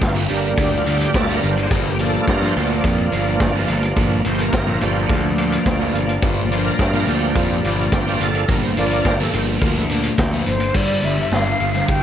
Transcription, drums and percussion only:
0.01 kick loud
0.01 snare loud
0.01 closed hi-hat medium
0.30 closed hi-hat medium
0.57 kick loud
0.57 closed hi-hat medium
0.86 closed hi-hat medium
1.00 closed hi-hat medium
1.14 kick loud
1.14 snare loud
1.14 closed hi-hat medium
1.43 closed hi-hat medium
1.57 closed hi-hat medium
1.71 kick loud
1.71 closed hi-hat medium
1.99 closed hi-hat medium
2.28 kick loud
2.28 snare loud
2.28 closed hi-hat medium
2.56 snare soft
2.56 closed hi-hat medium
2.84 kick loud
2.84 closed hi-hat medium
3.12 closed hi-hat medium
3.40 kick loud
3.40 snare loud
3.40 closed hi-hat medium
3.68 closed hi-hat medium
3.83 closed hi-hat medium
3.96 kick loud
3.96 closed hi-hat medium
4.24 closed hi-hat medium
4.39 closed hi-hat medium
4.52 kick loud
4.52 snare loud
4.52 closed hi-hat medium
4.81 closed hi-hat medium
5.09 kick loud
5.09 closed hi-hat medium
5.38 closed hi-hat medium
5.52 closed hi-hat medium
5.66 kick loud
5.66 snare loud
5.66 closed hi-hat medium
5.95 closed hi-hat medium
6.09 closed hi-hat medium
6.23 kick loud
6.23 closed hi-hat medium
6.52 closed hi-hat medium
6.79 kick loud
6.79 snare loud
6.79 closed hi-hat medium
7.08 closed hi-hat medium
7.35 kick loud
7.35 closed hi-hat medium
7.64 closed hi-hat medium
7.92 kick loud
7.92 snare loud
7.92 closed hi-hat medium
8.21 closed hi-hat medium
8.35 closed hi-hat medium
8.48 kick loud
8.48 closed hi-hat medium
8.77 closed hi-hat medium
8.91 closed hi-hat medium
9.05 kick loud
9.05 snare loud
9.05 closed hi-hat medium
9.33 closed hi-hat medium
9.61 kick loud
9.61 closed hi-hat medium
9.89 closed hi-hat medium
10.03 closed hi-hat medium
10.18 kick loud
10.18 snare loud
10.18 closed hi-hat medium
10.46 closed hi-hat medium
10.60 closed hi-hat medium
10.74 kick loud
10.74 crash loud
11.03 closed hi-hat medium
11.31 snare medium
11.31 closed hi-hat medium
11.60 closed hi-hat medium
11.74 snare soft
11.74 closed hi-hat medium
11.88 kick loud
11.88 closed hi-hat medium

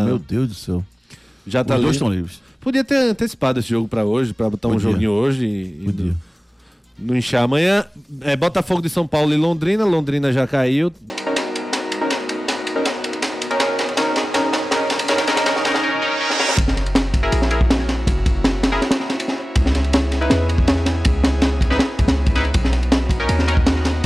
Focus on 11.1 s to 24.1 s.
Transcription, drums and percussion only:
11.18 ride medium
11.36 snare soft
11.36 ride medium
11.56 ride medium
11.73 snare medium
11.73 ride medium
11.92 ride medium
12.10 snare medium
12.10 ride medium
12.29 ride medium
12.48 snare medium
12.48 ride medium
12.67 ride medium
12.85 snare medium
12.85 ride medium
13.04 ride medium
13.13 ride soft
13.22 snare medium
13.22 ride medium
13.42 ride medium
13.51 ride soft
13.60 snare medium
13.60 ride medium
13.79 snare medium
13.79 ride medium
13.89 ride soft
13.97 snare medium
13.97 ride medium
14.16 snare medium
14.16 ride medium
14.34 snare medium
14.34 ride medium
14.53 snare medium
14.53 ride medium
14.71 snare medium
14.71 ride medium
14.90 snare medium
14.90 ride medium
14.99 ride medium
15.08 snare medium
15.08 ride medium
15.18 snare medium
15.18 ride medium
15.27 snare loud
15.27 ride medium
15.37 snare medium
15.37 ride medium
15.46 snare medium
15.46 ride medium
15.56 snare medium
15.65 snare medium
15.65 ride medium
15.74 snare medium
16.30 snare medium
16.40 snare medium
16.48 snare medium
16.58 kick loud
16.58 ride medium
16.68 snare medium
16.76 snare soft
16.76 ride medium
16.86 ride soft
16.95 snare loud
16.95 ride loud
17.14 kick medium
17.14 ride medium
17.32 ride medium
17.42 snare soft
17.51 ride medium
17.61 kick loud
17.70 snare loud
17.70 ride medium
17.79 snare soft
17.89 snare medium
17.89 ride medium
18.07 kick loud
18.07 ride medium
18.26 kick loud
18.26 ride medium
18.44 snare loud
18.44 ride medium
18.63 snare loud
18.63 ride medium
18.72 snare soft
18.82 snare soft
18.82 ride medium
18.91 snare loud
18.91 ride medium
19.00 snare soft
19.10 snare medium
19.10 ride medium
19.20 ride medium
19.28 snare soft
19.56 kick loud
19.56 ride medium
19.66 snare medium
19.75 snare soft
19.75 ride medium
19.84 ride soft
19.93 snare loud
19.93 ride medium
20.12 snare soft
20.12 ride medium
20.22 ride soft
20.30 snare medium
20.30 ride medium
20.49 ride medium
20.58 kick medium
20.68 snare loud
20.68 ride medium
20.76 snare soft
20.86 snare medium
20.86 ride medium
21.05 kick loud
21.05 ride medium
21.24 snare loud
21.24 ride medium
21.42 snare medium
21.42 ride medium
21.61 kick medium
21.61 ride medium
21.71 snare soft
21.79 snare loud
21.79 ride medium
21.99 kick medium
21.99 ride medium
22.08 snare medium
22.08 ride medium
22.26 kick loud
22.26 ride medium
22.35 snare soft
22.35 ride medium
22.45 ride soft
22.54 kick loud
22.54 ride medium
22.64 snare medium
22.73 snare soft
22.73 ride medium
22.83 ride soft
22.92 snare loud
22.92 ride medium
23.09 kick loud
23.09 ride medium
23.29 ride medium
23.39 snare soft
23.48 ride medium
23.57 kick loud
23.66 snare loud
23.66 ride medium
23.76 snare soft
23.85 snare medium
23.85 ride medium

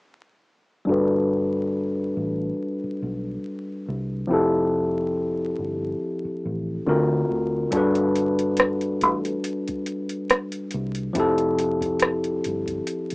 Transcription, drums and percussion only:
7.72 kick medium
7.72 closed hi-hat medium
7.95 closed hi-hat soft
8.15 closed hi-hat medium
8.39 closed hi-hat soft
8.57 cross-stick medium
8.57 closed hi-hat medium
8.81 closed hi-hat soft
9.01 kick medium
9.01 closed hi-hat soft
9.25 closed hi-hat soft
9.44 closed hi-hat medium
9.68 kick medium
9.68 closed hi-hat soft
9.86 closed hi-hat medium
10.09 closed hi-hat soft
10.30 cross-stick medium
10.30 closed hi-hat medium
10.52 closed hi-hat soft
10.71 closed hi-hat medium
10.95 closed hi-hat soft
11.15 kick loud
11.15 closed hi-hat medium
11.38 closed hi-hat soft
11.59 closed hi-hat medium
11.81 kick medium
11.81 closed hi-hat soft
11.99 cross-stick medium
11.99 closed hi-hat medium
12.24 closed hi-hat soft
12.44 closed hi-hat medium
12.66 kick medium
12.66 closed hi-hat soft
12.87 closed hi-hat medium
13.10 closed hi-hat soft

